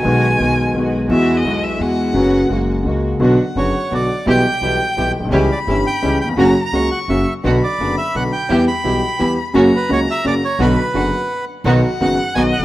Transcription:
X:1
M:3/4
L:1/16
Q:1/4=171
K:F#mix
V:1 name="Violin"
g8- g2 z2 | e3 d3 e2 f4- | f8 z4 | [K:Bm] f12 |
g12 | b12 | ^a4 c'6 z2 | b12 |
g8 b4 | ^a12 | b4 f6 z2 | [K:B] f8 d4 |]
V:2 name="Bandoneon"
z12 | z12 | z12 | [K:Bm] z4 c4 d4 |
g8- g2 z2 | z2 d2 e2 g4 g2 | ^a3 a3 f2 e3 z | z2 d4 e2 f2 g2- |
g2 b8 z2 | z2 B2 c2 e2 d2 c2 | B8- B2 z2 | [K:B] z4 f4 g2 f2 |]
V:3 name="String section"
[G,B,F]4 [G,B,F]4 [G,B,F]4 | [G,EF]4 [G,EF]4 [G,EF]4 | [B,CF]4 [G,A,F]4 [G,A,F]4 | [K:Bm] [B,DF]2 z2 [B,DF]2 z2 [B,DF]2 z2 |
[B,EG]2 z2 [B,EG]2 z2 [B,EG]2 z2 | [CEG]2 z2 [CEG]2 z2 [CEG]2 z2 | [^A,CF]2 z2 [A,CF]2 z2 [A,CF]2 z2 | [B,DF]2 z2 [B,DF]2 z2 [B,DF]2 z2 |
[B,EG]2 z2 [B,EG]2 z2 [B,EG]2 z2 | [^A,CF]2 z2 [A,CF]2 z2 [A,CF]2 z2 | [B,DF]2 z2 [B,DF]2 z6 | [K:B] [B,DF]2 z2 [B,DF]2 z2 [B,DF]2 z2 |]
V:4 name="Grand piano" clef=bass
[B,,,B,,D,G,B,F]4 [B,,,B,,D,G,B,F]4 [B,,,B,,D,G,B,F]4 | [E,,E,G,B,F]4 [B,,,B,,E,G,B,F]4 [E,,E,G,B,F]4 | [F,,C,F,B,F]4 [F,,C,F,G,A,F]4 [C,,C,G,A,F]4 | [K:Bm] [B,,,B,,D,F,B,F]2 z2 [F,,,F,,D,F,B,F]2 z2 [B,,,B,,D,F,B,F]2 z2 |
[B,,,B,,E,G,B,G]2 z2 [B,,,B,,E,G,B,G]2 z2 [B,,,B,,E,G,B,G]2 z/2 ^A,,,/2 B,,,/2 =C,,/2 | [C,,C,E,G,CG]2 z2 [G,,,G,,E,G,CG]2 z2 [C,,C,E,G,CG]2 z/2 ^D,,/2 E,,/2 ^E,,/2 | [F,,C,F,^A,F]2 z2 [C,,C,F,A,F]2 z2 [F,,C,F,A,F]2 z2 | [B,,,B,,D,F,B,F]2 z2 [F,,,F,,D,F,B,F]2 z2 [B,,,B,,D,F,B,F]2 z2 |
[E,,E,G,B,G]2 z2 [B,,,B,,E,G,B,G]2 z2 [E,,E,G,B,G]2 z2 | [F,,C,F,^A,F]2 z2 [C,,C,F,A,F]2 z2 [F,,C,F,A,F]2 z2 | [B,,,B,,D,F,B,F]2 z2 [F,,,F,,D,F,B,F]2 z6 | [K:B] [B,,,B,,D,F,B,F]2 z2 [F,,,F,,D,F,B,F]2 z2 [B,,,B,,D,F,B,F]2 z/2 ^E,,,/2 z |]
V:5 name="Upright bass" clef=bass
B,,,4 B,,,4 B,,,4 | E,,4 B,,,4 E,,4 | F,,,4 F,,,4 C,,4 | [K:Bm] B,,,3/2 z2 z/2 F,,,3/2 z2 z/2 B,,,3/2 z2 z/2 |
B,,,3/2 z2 z/2 B,,,3/2 z2 z/2 B,,,3/2 z ^A,,,/2 B,,,/2 =C,,/2 | C,,3/2 z2 z/2 G,,,3/2 z2 z/2 C,,3/2 z2 z/2 | F,,,3/2 z2 z/2 C,,3/2 z2 z/2 F,,,3/2 z2 z/2 | B,,,3/2 z2 z/2 F,,,3/2 z2 z/2 B,,,3/2 z2 z/2 |
E,,3/2 z2 z/2 B,,,3/2 z2 z/2 E,,3/2 z2 z/2 | F,,,3/2 z2 z/2 C,,3/2 z2 z/2 F,,,3/2 z2 z/2 | B,,,3/2 z2 z/2 F,,,3/2 z6 z/2 | [K:B] B,,,3/2 z2 z/2 F,,,3/2 z2 z/2 B,,,3/2 z ^E,,,/2 z |]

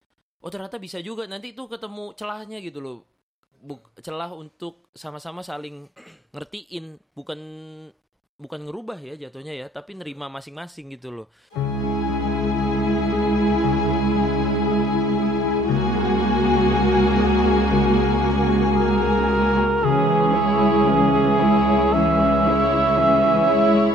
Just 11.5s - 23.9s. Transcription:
X:1
M:4/4
L:1/16
Q:1/4=58
K:C#dor
V:1 name="Cor anglais"
z16 | z12 A4 | G8 e8 |]
V:2 name="Violin section"
[Gg]16 | [Gg]16 | [CG]2 [Ec]2 [CG]2 [Ec]2 [CG]2 [Ec]2 [CG]2 [Ec]2 |]
V:3 name="Harp"
C, C G, E G E G E C, C G, E G E G E | C, G, A, F G A G F C, G, A, F G A G F | C, G, G E e G E G, C G, G E e G E G, |]
V:4 name="Viola section"
[G,E]16 | [A,F]16 | [E,C]2 [G,E]2 [E,C]2 [G,E]2 [E,C]2 [G,E]2 [E,C]2 [G,E]2 |]
V:5 name="Cello section" clef=bass
C,,16 | C,,16 | C,,16 |]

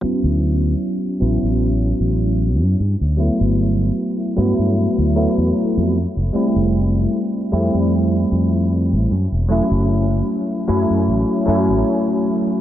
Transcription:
X:1
M:4/4
L:1/16
Q:"Swing 16ths" 1/4=76
K:D
V:1 name="Tine electric piano"
[F,B,CE]6 [F,B,CE]2 z8 | [F,A,B,E]6 [F,A,B,E]4 [F,A,B,E]4 z2 | [G,A,=CE]6 [G,A,CE]2 z8 | [F,A,CE]6 [F,A,CE]4 [F,A,CE]6 |]
V:2 name="Fretless electric bass" clef=bass
z D,,3 z2 A,,, A,,,3 A,,,3 F,, G,, D,, | z G,,,3 z2 G,, G,, z D,, z E,, z =F,, z =F,,, | z =F,,,3 z2 =F,, F,,3 F,,3 A,,, ^F,, E,,, | z F,,,3 z2 F,, F,, A,,, z F,, A,,, z4 |]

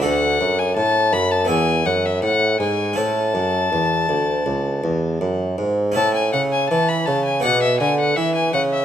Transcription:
X:1
M:4/4
L:1/16
Q:1/4=81
K:A
V:1 name="Violin"
f3 g a2 b a g2 f e f2 g2 | a12 z4 | a g f g a b a g f e g f e g f e |]
V:2 name="Harpsichord"
[DFA]8 [B,Ee]8 | [CEe]16 | [CEe]8 [B,Gd]8 |]
V:3 name="Harpsichord" clef=bass
D,,2 F,,2 A,,2 F,,2 E,,2 F,,2 A,,2 G,,2 | A,,2 F,,2 E,,2 D,,2 C,,2 E,,2 F,,2 G,,2 | A,,2 C,2 E,2 C,2 B,,2 D,2 E,2 C,2 |]
V:4 name="Bassoon" clef=bass
D,,2 F,,2 A,,2 F,,2 E,,2 F,,2 A,,2 G,,2 | A,,2 F,,2 E,,2 D,,2 C,,2 E,,2 F,,2 G,,2 | A,,2 C,2 E,2 C,2 B,,2 D,2 E,2 C,2 |]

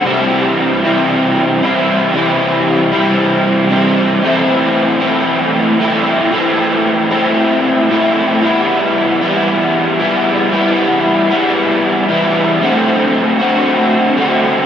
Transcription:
X:1
M:4/4
L:1/8
Q:1/4=115
K:Clyd
V:1 name="Overdriven electric guitar"
[C,E,G,CE]3 [C,E,G,CE]3 [C,E,G,CE]2 | [C,E,G,CE]3 [C,E,G,CE]3 [C,E,G,CE]2 | [A,,E,A,CE]3 [A,,E,A,CE]3 [A,,E,A,CE]2 | [A,,E,A,CE]3 [A,,E,A,CE]3 [A,,E,A,CE]2 |
[E,G,B,E]3 [E,G,B,E]3 [E,G,B,E]2 | [E,G,B,E]3 [E,G,B,E]3 [E,G,B,E]2 | [D,A,CF]3 [D,A,CF]3 [D,A,CF]2 |]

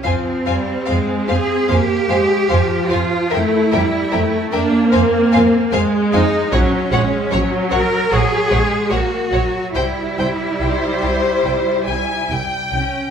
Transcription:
X:1
M:4/4
L:1/8
Q:1/4=74
K:Fm
V:1 name="Violin section"
a a a a a a a a | g g g g a a a a | _g g g g g g g g | g g g g g g g g |]
V:2 name="Violin section"
[cf] [cf] [cf] [cf] [cf] [cf] [cf] [cf] | [B=e] [Be] [Be] [Be] [cf] [cf] [cf] [cf] | d d d d d d d d | [cg] [cg] c3 a g2 |]
V:3 name="Cello section"
C3 A G3 F | =E3 =D C2 z _E | D3 B A2 _G2 | =E6 z D |]
V:4 name="Viola section" clef=bass
F, G, A, C B, A, F,2 | =A, G, A, B,3 _A,2 | _G, A, G,2 G, A, B, G, | G,6- G, z |]
V:5 name="Double bass section" clef=bass
F,, F,, F,, F,, F,, F,, F,, F,, | F,, F,, F,, F,, F,, F,, F,, F,, | B,,, B,,, B,,, B,,, B,,, B,,, B,,, B,,, | C,, C,, C,, C,, C,, C,, C,, C,, |]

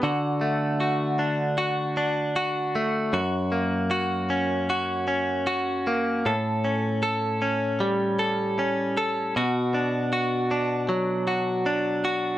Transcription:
X:1
M:4/4
L:1/8
Q:1/4=78
K:Amix
V:1 name="Clean electric guitar"
[D,F] A, F D F D F A, | [F,,F] ^A, F C F C F A, | [A,,A] C A C G, A C A | [B,,F] D F D F, F D F |]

